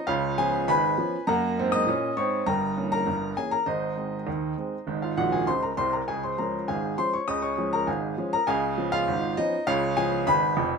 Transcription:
0.07 C#2 C#3 F4 C#5 F5
0.38 F3 B3 C#4 G#4 G#5
0.68 G#1 G#2 B4 G#5 B5
0.98 F3 B3 C#4
1.27 F#2 A#3 A#4 F#5 A#5
1.58 G#2 C4
1.72 D#5 D#6
1.87 A#2 C#4
2.17 G#2 C4 C#5 C#6
2.46 G1 G2 A#4 G5 A#5
2.76 E3 A#3 C#4
2.92 A#4 A#5
3.07 G1 G2
3.37 E3 A#3 C#4 G#4 G#5
3.51 A#4 A#5
3.66 G#1 G#2 D#4 C5 D#5
3.96 D#3 G#3 C4
4.27 D#2 D#3
4.57 D#3 G#3 C4
4.87 G#1 G#2
5.02 F4 F5
5.17 A#1 A#2 F#4 F#5
5.32 G#4 G#5
5.47 C#2 C#3 C5 C6
5.63 A#4 A#5
5.77 C2 C3 C5 C6
5.93 A#4 A#5
6.08 C#2 C#3 G#4 G#5
6.23 C5 C6
6.38 F3 G#3 C#4 A#4 A#5
6.68 G#1 G#2 G#4 F5 G#5
6.98 F3 G#3 C#4 C5 C6
7.13 C#5 C#6
7.28 C#2 C#3 D#5 D#6
7.42 C#5 C#6
7.58 F3 G#3 C#4
7.73 A#4 A#5
7.87 G#1 G#2 G#4 F5 G#5
8.18 F3 G#3 C#4
8.33 A#4 A#5
8.47 C#2 C#3 G#4 F5 G#5
8.78 F3 B3 C#4
8.92 F4 F5
9.08 G#1 G#2
9.37 F3 B3 C#4 D#4 D#5
9.67 C#2 C#3 F4 C#5 F5
9.97 F3 B3 C#4 G#4 G#5
10.27 G#1 G#2 B4 G#5 B5
10.57 F1 F2

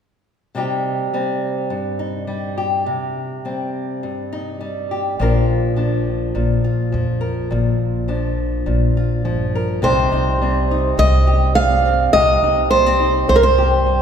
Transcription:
0.55 C3 G3 C4 D#4 G4
1.14 G3 C4
1.70 G2
1.99 D#4
2.27 G3
2.58 G4
2.86 C3
3.45 G3 C4
4.03 G2
4.33 D#4
4.61 G3
4.91 G4
5.19 A#1 A#2 F3 D4 F4 A#4
5.76 F3 D4
6.35 A#1 A#2
6.64 F4
6.92 F2 F3
7.21 A#4
7.51 A#1 A#2
8.08 F3 D4
8.66 A#1 A#2
8.97 F4
9.25 G2 F3
9.55 A#4
9.82 C2 C3 G3 C4 D#4 G4 C5
10.12 C2 D#4
10.42 G3 C4
10.71 D#4
10.97 C2 G2 D#5
11.27 G4
11.55 G3 F5
11.85 C4
12.13 C2 C3 G4 D#5
12.42 C2 D#4
12.71 G3 A#3 C5
12.86 C4
13.00 D#4
13.28 C2 G2 C5
13.36 A#4
13.43 C5
13.58 G4
13.86 G3

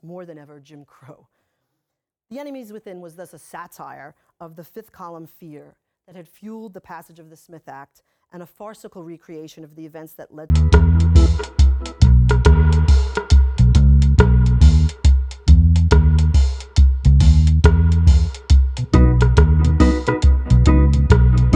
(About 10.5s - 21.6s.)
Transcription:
Already playing: D#2
10.55 closed hi-hat
10.72 E2, kick, cross-stick, closed hi-hat
11.00 E2 B2, closed hi-hat
11.15 G#3 B3 E4, kick, open hi-hat
11.42 E2 B2, closed hi-hat
11.59 kick, closed hi-hat
11.86 closed hi-hat
12.02 B1, kick, closed hi-hat
12.29 cross-stick, closed hi-hat
12.45 D#2, kick, cross-stick, closed hi-hat
12.73 closed hi-hat
12.88 kick, open hi-hat
13.15 cross-stick, closed hi-hat
13.30 kick, closed hi-hat
13.58 B1, closed hi-hat
13.75 C#2, kick, closed hi-hat
14.02 closed hi-hat
14.18 B1, kick, cross-stick, closed hi-hat
14.46 closed hi-hat
14.61 D#2, kick, open hi-hat
14.89 closed hi-hat
15.04 kick, closed hi-hat
15.31 closed hi-hat
15.48 E2, kick, closed hi-hat
15.76 closed hi-hat
15.91 D#2, kick, cross-stick, closed hi-hat
16.19 closed hi-hat
16.34 kick, open hi-hat
16.60 closed hi-hat
16.76 kick, closed hi-hat
17.05 C#2, closed hi-hat
17.20 D#2, kick, open hi-hat
17.47 closed hi-hat
17.64 E2, kick, cross-stick, closed hi-hat
17.92 closed hi-hat
18.07 kick, open hi-hat
18.34 closed hi-hat
18.50 kick, closed hi-hat
18.77 B2, closed hi-hat
18.94 B1 F#3 B3 D#4 F#4 B4, kick, closed hi-hat
19.21 B2, cross-stick, closed hi-hat
19.37 D#2, kick, cross-stick, closed hi-hat
19.65 B2, closed hi-hat
19.80 F#3 B3 D#4 F#4 B4, kick, open hi-hat
20.07 B2 D#4 F#4 B4, cross-stick, closed hi-hat
20.22 kick, closed hi-hat
20.50 B1 B2, closed hi-hat
20.66 C#2 F#3 B3 D#4 F#4 B4, kick, closed hi-hat
20.93 B2, closed hi-hat
21.10 B1, kick, cross-stick, closed hi-hat
21.37 B2, closed hi-hat
21.52 F#3

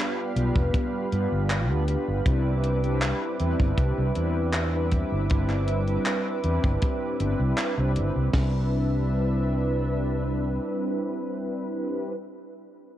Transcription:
Already playing: G3 B3 D4 F4 G4 B4 F5 B5
0.35 B1 G3 B3 D4 F4 B4, closed hi-hat
0.56 F1, kick
0.74 kick, closed hi-hat
1.11 G2 G3 B3 D4 F4 B4, closed hi-hat
1.32 G1
1.50 clap, closed hi-hat
1.70 D2 G3 B3 D4 F4 B4
1.88 G3 B3 D4 F4 B4, closed hi-hat
2.08 G1
2.26 C2 G3 C4 D4 E4 B4 E5 D6, kick, closed hi-hat
2.64 closed hi-hat
2.84 G3 C4 D4 E4 B4, closed hi-hat
3.02 clap, closed hi-hat
3.40 E2 G3 C4 D4 E4 B4, closed hi-hat
3.60 G1, kick
3.78 C2, kick, closed hi-hat
3.98 C2
4.16 E2 G3 C4 D4 E4 B4, closed hi-hat
4.53 clap, closed hi-hat
4.73 G3 C4 D4 E4 B4
4.91 G3 C4 D4 E4 B4, kick, closed hi-hat
5.12 G1
5.29 G3 C4 D4 E4 B4, kick, closed hi-hat
5.50 clap
5.68 closed hi-hat
5.87 G3 C4 D4 E4 B4, closed hi-hat
6.06 clap, closed hi-hat
6.43 E2 G3 C4 D4 E4 B4, closed hi-hat
6.64 G1, kick
6.82 kick, closed hi-hat
7.20 G1 G3 C4 D4 E4 B4, closed hi-hat
7.40 C2
7.58 clap, closed hi-hat
7.78 C2 G3 C4 D4 E4 B4
7.95 G1 G3 C4 D4 E4 B4, closed hi-hat
8.16 C2
8.31 C2 G3 C4 D4 E4 B4 E5, kick, snare, open hi-hat
8.36 B4

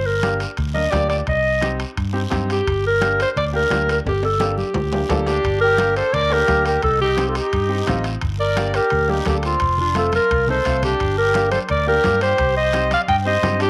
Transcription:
Already playing: G1
0.06 A#4
0.23 A#3 D4 G4, bombo rim, high conga, high timbale, short guiro
0.40 high timbale, short guiro
0.57 D2, bombo low, high conga, high timbale, long guiro
0.74 A#3 D4 A#4 D#5, high conga
0.90 D2 A#3 D4 G4 D5, bombo low, bombo rim, high conga, high timbale, low timbale, short guiro
1.09 D5, bombo rim, high timbale, short guiro
1.27 C2 D#5, bombo low, high conga, high timbale, long guiro
1.61 C4 D#4 G4, bombo rim, high conga, high timbale, short guiro
1.80 high timbale, short guiro
1.97 G2, bombo low, high conga, high timbale, long guiro
2.13 C4 D#4 G4
2.30 G2 C4 D#4 G4, bombo low, bombo rim, high conga, high timbale, short guiro
2.50 G4, bombo rim, high timbale, short guiro
2.67 G1, bombo low, high conga, high timbale, long guiro
2.87 A#4
3.00 A#3 D4 G4, bombo rim, high conga, high timbale, short guiro
3.20 C5, high timbale, short guiro
3.36 D2 D5, bombo low, high conga, high timbale, long guiro
3.52 A#3 D4 G4 A#4
3.70 D2 A#3 D4 G4, bombo rim, high conga, high timbale, low timbale, short guiro
3.89 A#4, high timbale, short guiro
4.05 G1 G4, bombo low, high conga, high timbale, long guiro
4.23 A4, high timbale
4.40 A#3 D4 G4, bombo rim, high conga, high timbale, short guiro
4.58 G4, high conga, short guiro
4.74 D2, bombo low, high conga, low timbale, long guiro
4.91 A#3 D4 G4, high conga, low timbale
5.09 D2 A#3 D4 A4, bombo low, bombo rim, high conga, low timbale, short guiro
5.26 D4 G4, bombo rim, low timbale, short guiro
5.44 G1, bombo low, high conga, high timbale, long guiro
5.61 G4 A#4
5.78 A#3 D4 G4, bombo rim, high conga, high timbale, short guiro
5.96 A4 C5, high timbale, short guiro
6.13 D2 A#4 D5, bombo low, high conga, high timbale, long guiro
6.30 A#3 D4 G4 A4 A#4
6.47 D2 A#3 D4 G4, bombo low, bombo rim, high conga, high timbale, short guiro
6.65 G4 A#4, bombo rim, high timbale, short guiro
6.82 C2 D#4 A4, bombo low, high conga, high timbale, long guiro
7.00 D#4 G4, low conga
7.16 C4 D#4 G4, bombo rim, high conga, high timbale, short guiro
7.28 F4 A4
7.35 D#4 G4, high timbale, short guiro
7.53 G2, bombo low, high conga, high timbale, long guiro
7.69 C4 D#4 G4
7.87 A1 C4 D#4 F4, bombo low, bombo rim, high conga, low conga, high timbale, low timbale, short guiro
8.04 bombo rim, high timbale, short guiro
8.21 G1, bombo low, high conga, high timbale, long guiro
8.39 A#4 D5
8.56 A#3 D4 G4, bombo rim, high conga, high timbale, short guiro
8.74 G4 A#4, high timbale, short guiro
8.90 D2, bombo low, high conga, high timbale, long guiro
9.08 A#3 D4 D#4 G4, high conga
9.26 D2 A#3 D4 G4 A4, bombo low, bombo rim, high conga, high timbale, short guiro
9.42 C4 F4, high timbale, short guiro
9.60 F1, bombo low, high conga, high timbale, long guiro
9.77 D4 F4, low conga
9.94 A3 C4 F4, bombo rim, high conga, high timbale, short guiro
9.98 A4
10.12 F4 A#4, high conga, high timbale, short guiro
10.31 C2, bombo low, high timbale, long guiro
10.47 A3 C4 D#4 A4 C5, low conga
10.65 C2 A3 C4 F4, bombo low, bombo rim, high timbale, short guiro
10.83 D4 G4, low conga, high timbale, short guiro
11.00 G1, bombo low, high conga, high timbale, long guiro
11.17 G4 A#4
11.34 A#3 D4 G4, bombo rim, high conga, high timbale, short guiro
11.51 A4 C5, high conga, high timbale, short guiro
11.69 D2 A#4 D5, bombo low, high conga, high timbale, long guiro
11.86 A#3 D4 G4 A#4
12.04 G2 A#3 D4 G4, bombo low, bombo rim, high conga, high timbale, low timbale, short guiro
12.21 G4 C5, bombo rim, high timbale, short guiro
12.38 C2, bombo low, high conga, high timbale, long guiro
12.55 C5 D#5
12.73 C4 D#4 G4, bombo rim, high conga, high timbale, short guiro
12.91 D5 F5, high conga, high timbale, short guiro
13.07 G2 D#5 G5, bombo low, high conga, high timbale, long guiro
13.24 C4 D#4 G4 C5 D#5
13.43 G2 C4 D#4 G4, bombo rim, high conga, low conga, high timbale, low timbale, short guiro
13.58 D4 G4, bombo rim, high timbale, short guiro

